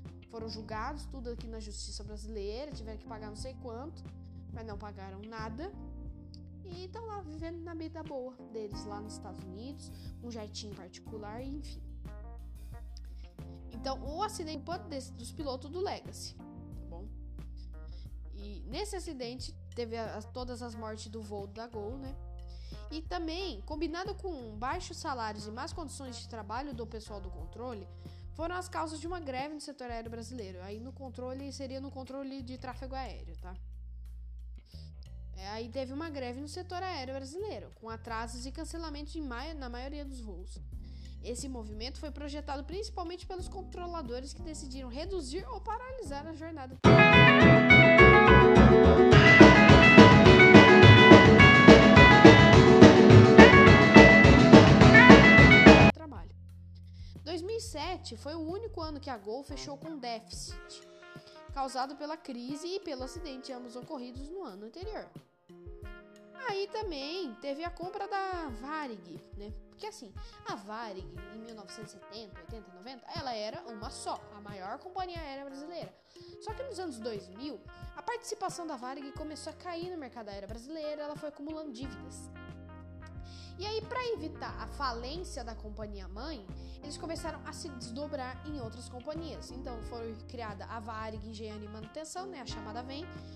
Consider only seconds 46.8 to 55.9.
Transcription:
<<
  \new Staff \with { instrumentName = "Clean electric guitar" } { \time 4/4 \key e \major \tempo 4 = 211 r8 gis'8 b'8 cis''8 e''4 fis''8 e''8 | cis''8 gis'8 b'8 r2 r8 | r8 e''8 b'8 gis'8 b'8 e''8 b'8 gis'8 | b'8 fis''8 b'8 gis'8 b'8 b'4 r8 |
cis''2 b'8 gis'8 e'4 | r2. b'8 cis''8 | e''4 e''2. | r8 b'8 cis''8 e''4 fis''8 gis''4 | }
  \new Staff \with { instrumentName = "Steel-string acoustic guitar" } { \time 4/4 \key e \major <e, b, e gis b e'>8 <e gis b e'>8 <e gis b e'>8 <e gis b e'>8 <e, b, e gis b e'>8 <e gis b e'>8 <e gis b e'>8 <e gis b e'>8 | <b, dis a b fis'>8 <a b fis'>8 <dis a b fis'>8 <a b fis'>8 <b, dis a b fis'>8 <a b fis'>8 <dis a b fis'>8 <a b fis'>8 | <e, b, e gis b e'>8 <e gis b e'>8 <e gis b e'>8 <e gis b e'>8 <e, b, e gis b e'>8 <e gis b>8 <e gis b e'>8 <e gis b e'>8 | <b, dis a b fis'>8 <a b fis'>8 <dis a b fis'>8 <a b fis'>8 <b, dis a b fis'>8 <a b fis'>8 <dis a b fis'>8 <a b fis'>8 |
<e, b, e gis b e'>8 <e gis b e'>8 <e gis b e'>8 <e gis b e'>8 <e, b, e gis b e'>8 <e gis b e'>8 <e gis b e'>8 <e gis b e'>8 | <b, dis a b fis'>8 <a b fis'>8 <dis a b fis'>8 <a b fis'>8 <b, dis a b fis'>8 <a b fis'>8 dis8 <a b fis'>8 | <e, b, e gis b e'>8 <e gis b e'>8 <e gis b e'>8 <e gis b e'>8 <e, b, e gis b e'>8 <e gis b e'>8 <e gis b e'>8 <e gis b e'>8 | <e, b, e gis b e'>8 <e gis b e'>8 <e gis b e'>8 <e gis b e'>8 <e, b, e gis b e'>8 <e gis b e'>8 <e gis b e'>8 <e gis b e'>8 | }
  \new Staff \with { instrumentName = "Upright bass" } { \clef bass \time 4/4 \key e \major e,,8 r8 e,,8 r8 e,,8 r8 e,,8 r8 | b,,8 r8 b,,8 r8 b,,8 r8 dis,8 r8 | e,,8 gis,,8 b,,8 r8 cis,8 r8 gis,,8 r8 | b,,8 dis,8 fis,8 r8 gis,8 r8 fis,8 r8 |
e,,8 gis,,8 b,,8 r8 cis,8 r8 a,,8 r8 | b,,8 dis,8 fis,8 r8 gis,8 r8 dis,8 r8 | e,,8 gis,,8 b,,8 r8 cis,8 r8 gis,,8 r8 | e,,8 gis,,8 b,,8 r8 cis,8 r8 cis,8 r8 | }
  \new DrumStaff \with { instrumentName = "Drums" } \drummode { \time 4/4 r4 r4 r4 r4 | r4 r4 r4 r4 | <cymc bd>8 <hh sn>8 <hh sn>8 hh8 <hh bd sn>8 hh8 <hh sn>8 <hh bd>8 | <hh bd sn>8 hh8 <hh sn>8 hh8 <hh bd>8 <hh sn>8 <hh sn>8 <hh bd>8 |
<hh bd>8 hh8 <hh sn>8 hh8 <hh bd>8 <hh sn>8 <hh sn>8 <hh bd>8 | <hh bd>8 hh8 <hh sn>8 hh8 <hh bd>8 hh8 <hh sn>8 <hh bd>8 | <hh bd sn>8 hh8 <hh sn>8 hh8 <hh bd>8 hh8 <hh sn>8 <hh bd>8 | <hh bd sn>8 hh8 <hh sn>8 hh8 <hh bd>8 hh8 <hh sn>8 <hh bd>8 | }
>>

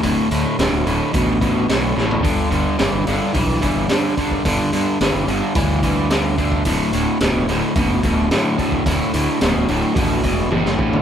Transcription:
<<
  \new Staff \with { instrumentName = "Distorted electric guitar" } { \clef bass \time 4/4 \key g \lydian \tempo 4 = 109 <d, a,>8 <d, a,>8 <d, b,>8 <d, a,>8 <d, b,>8 <d, b,>8 <d, a,>8 <d, a,>8 | <g, d>8 <g, d>8 <g, e>8 <g, d>8 <g, e>8 <g, e>8 <g, d>8 <g, d>8 | <g, d>8 <g, d>8 <g, e>8 <g, d>8 <g, e>8 <g, e>8 <g, d>8 <g, d>8 | <d, a,>8 <d, a,>8 <d, b,>8 <d, a,>8 <d, b,>8 <d, b,>8 <d, a,>8 <d, a,>8 |
<d, a,>8 <d, a,>8 <d, b,>8 <d, a,>8 <d, b,>8 <d, b,>8 <d, a,>8 <d, a,>8 | }
  \new Staff \with { instrumentName = "Fingered electric bass" } { \clef bass \time 4/4 \key g \lydian d,,16 r16 d,16 r16 d,,16 d,,16 d,,16 r16 a,,4 b,,8 a,,8 | g,,16 r16 g,,16 r16 g,,16 g,,16 g,,16 r16 b,,8 g,,8 r4 | g,,16 r16 g,16 r16 g,,16 g,,16 g,,16 r16 d,2 | d,,16 r16 d,,16 r16 d,,16 d,,16 d,,16 r16 fis,,8 d,,8 r4 |
d,,16 r16 d,16 r16 d,,16 d,,16 d,,16 r16 a,,8 e,,8 fis,,8 a,,8 | }
  \new DrumStaff \with { instrumentName = "Drums" } \drummode { \time 4/4 <hho bd>8 hho8 <hho sn>8 hho8 <hho bd>8 <hho bd>8 <hho sn>8 sn16 tomfh16 | <hho bd>8 hho8 <hho sn>8 <hho sn>8 <hho bd>8 <hho bd>8 <hho sn>8 <hho bd>16 bd16 | <hho bd>8 hho8 <hho sn>8 hho8 <hho bd>8 <hho bd>8 <hho sn>8 <hho bd>16 bd16 | <hho bd>8 hho8 <hho sn>8 <hho sn>8 <hho bd>8 <hho bd>8 <hho sn>8 <hho bd>16 bd16 |
<hho bd>8 hho8 <hho sn>8 hho8 <hho bd>8 <hho bd>8 tommh16 sn16 bd16 tomfh16 | }
>>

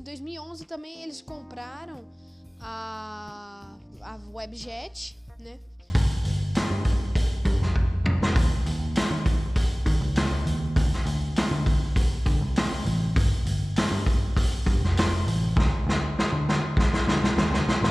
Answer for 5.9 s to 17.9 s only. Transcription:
<<
  \new Staff \with { instrumentName = "Picked electric bass" } { \clef bass \time 4/4 \key d \phrygian \tempo 4 = 100 g,,16 r16 g,,8 r16 g,8 r8. g,16 f,,8. f,,8 | dis,16 r16 dis,8 r16 dis8 r8. dis16 cis,8. dis,8 | d,16 r16 d,8 r16 d8 r8. d16 c,8. a,,8 | g,,16 r16 g,,8 r16 g,8 r8. g,16 f,,8. a,,8 |
d,16 r16 d,8 r16 d8 r8. d16 c,16 ees,16 d,16 c,16 a,,16 | }
  \new DrumStaff \with { instrumentName = "Drums" } \drummode { \time 4/4 <hho bd>8 hho8 <hho sn>8 <hho bd>8 <hho bd>8 <hho bd>16 sn16 bd8 toml16 sn16 | <hho bd>8 hho8 <hho sn>8 <hho bd>8 <hho bd>8 <hho bd>8 <hho sn>8 hho8 | <hho bd>16 sn16 hho8 <hho sn>8 <hho bd>8 <hho bd>8 <hho bd>8 <hho sn>8 hho8 | <hho bd>8 hho8 <hho sn>8 <hho bd>8 <hho bd>8 <hho bd>16 sn16 <hho sn>8 hho8 |
<bd sn>8 sn8 sn8 sn8 <bd sn>16 sn16 sn16 sn16 sn16 sn16 sn16 sn16 | }
>>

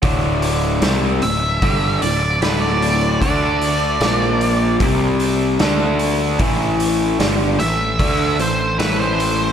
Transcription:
<<
  \new Staff \with { instrumentName = "Lead electric guitar" } { \time 4/4 \key a \mixolydian \tempo 4 = 75 r4. e''4 d''8 b'16 d''8. | d''2 r2 | r4. e''4 c''8 b'16 c''8. | }
  \new Staff \with { instrumentName = "Overdriven electric guitar" } { \clef bass \time 4/4 \key a \mixolydian <d, a, d>4 <c g c'>8 <d, a,>8 <g, d g>8 <d, a,>8 <d, a, d>4 | <d a d'>4 <bes, f bes>4 <c g c'>4 <d a d'>4 | <a, e a>4 <g, d g>8 <a, e>8 <d a d'>8 <a, e>8 <a, e a>4 | }
  \new Staff \with { instrumentName = "Picked electric bass" } { \clef bass \time 4/4 \key a \mixolydian d,,4 c,8 d,,8 g,,8 d,,8 d,,4 | d,4 bes,,4 c,4 d,4 | a,,4 g,,8 a,,8 d,8 a,,8 a,,4 | }
  \new DrumStaff \with { instrumentName = "Drums" } \drummode { \time 4/4 <hho bd>8 hho8 <hho sn>8 hho8 <hho bd>8 hho8 <hho sn>8 hho8 | <hho bd>8 hho8 <hho sn>8 hho8 <hho bd>8 hho8 <hho sn>8 hho8 | <hho bd>8 hho8 <hho sn>8 hho8 <hho bd>8 hho8 <hho sn>8 hho8 | }
>>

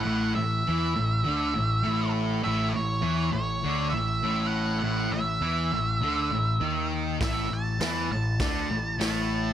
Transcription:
<<
  \new Staff \with { instrumentName = "Lead electric guitar" } { \time 4/4 \key a \major \tempo 4 = 101 fis''8 e''2. r8 | e''8 cis''4 cis''4 e''4 fis''8 | fis''8 e''2. r8 | e''8 a''4 a''4. a''4 | }
  \new Staff \with { instrumentName = "Distorted electric guitar" } { \clef bass \time 4/4 \key a \major a,8 a,8 e8 a,8 d8 a,8 a,4 | a,8 a,8 e8 a,8 d8 a,8 a,4 | a,8 a,8 e8 a,8 d8 a,8 dis4 | a,8 a,8 e8 a,8 d8 a,8 a,4 | }
  \new Staff \with { instrumentName = "Picked electric bass" } { \clef bass \time 4/4 \key a \major a,,8 a,,8 e,8 a,,8 d,8 a,,8 a,,4 | a,,8 a,,8 e,8 a,,8 d,8 a,,8 a,,4 | a,,8 a,,8 e,8 a,,8 d,8 a,,8 dis,4 | a,,8 a,,8 e,8 a,,8 d,8 a,,8 a,,4 | }
  \new DrumStaff \with { instrumentName = "Drums" } \drummode { \time 4/4 r4 r4 r4 r4 | r4 r4 r4 r4 | r4 r4 r4 r4 | <hho bd sn>4 <hho sn>4 <hho bd sn>4 <hho sn>4 | }
>>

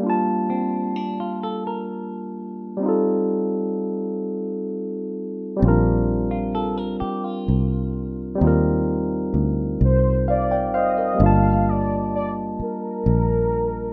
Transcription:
<<
  \new Staff \with { instrumentName = "Soft synth lead" } { \time 6/8 \key g \minor \tempo 4. = 43 r2. | r2. | r2. | r4. c''8 d''8 ees''8 |
f''8 d''8 d''8 bes'4. | }
  \new Staff \with { instrumentName = "Clean electric guitar" } { \time 6/8 \key g \minor r8 c'8 d'16 f'16 a'16 bes'4~ bes'16 | r2. | r8. f'16 a'16 bes'16 g'16 f'4~ f'16 | r2. |
r2. | }
  \new Staff \with { instrumentName = "Tine electric piano" } { \time 6/8 \key g \minor << { r2. | r2. | r2. | r2 <c'' f''>16 <d'' g''>16 <c'' f''>16 <bes' ees''>16~ |
<bes' ees''>16 r2 r8. | } \\ { <g bes d' f' a''>2. | <g c' ees' f' a'>2. | <g c' cis' d' f' bes'>2. | <g c' ees' f' bes'>2. |
<g bes d' f' a''>2. | } >> }
  \new Staff \with { instrumentName = "Fingered electric bass" } { \clef bass \time 6/8 \key g \minor r2. | r2. | bes,,4. r8 c,4 | ees,4 d,8 c,4 fis,,8 |
g,,4. r8 bes,,4 | }
>>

